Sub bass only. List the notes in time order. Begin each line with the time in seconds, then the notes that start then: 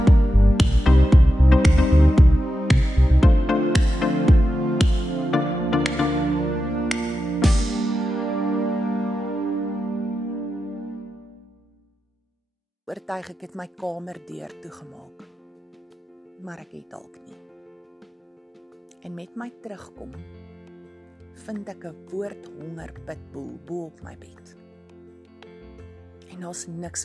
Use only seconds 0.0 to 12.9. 0.33 G1
0.60 A#1
0.86 C2
1.12 C2
1.39 C2
1.65 D2
1.91 D2
2.18 C2
2.70 C3
2.96 C2
3.10 C2